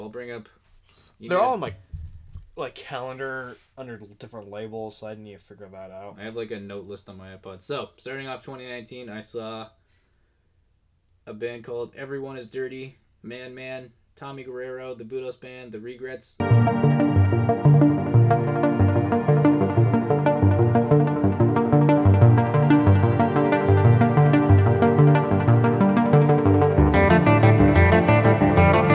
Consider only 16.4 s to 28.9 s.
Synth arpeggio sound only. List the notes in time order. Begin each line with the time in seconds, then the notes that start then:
16.51 A#2
16.67 A#3
16.84 D3
17.00 D4
17.16 G2
17.33 A#2
17.49 A#3
17.65 D3
17.81 D4
17.98 G2
18.14 A#2
18.30 A#3
18.47 D3
18.63 D4
18.79 G2
18.96 A#2
19.12 A#3
19.28 D3
19.45 D4
19.61 G2
19.77 A#2
19.94 A#3
20.10 D3
20.26 D4
20.42 G2
20.59 A#2
20.75 A#3
20.91 D3
21.07 D4
21.24 G2
21.40 A#2
21.56 A#3
21.73 D3
21.89 D4
22.05 G2
22.21 A#2
22.38 A#3
22.54 D3
22.70 D4
22.87 G2
23.03 A#2
23.19 A#3
23.36 D3
23.52 D4
23.68 G2
23.85 A#2
24.01 A#3
24.17 D3
24.33 D4
24.49 G2
24.66 A#2
24.82 A#3
24.99 D3
25.15 D4
25.31 G2
25.48 A#2
25.64 A#3
25.81 G3
25.97 A#3
26.13 D3
26.29 D3
26.46 G2
26.62 D3
26.78 D2
26.94 F2
27.11 F3
27.27 A2
27.43 A2
27.60 D2
27.76 F2
27.92 F3
28.09 A2
28.25 A2
28.41 D2
28.58 F2
28.74 F3
28.90 A2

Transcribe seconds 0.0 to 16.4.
I'll bring up. you they're know, all on my like calendar under different labels, so I need to figure that out. I have like a note list on my iPod. So, starting off 2019, I saw a band called Everyone is Dirty, Man Man, Tommy Guerrero, the Budos Band, The Regrets.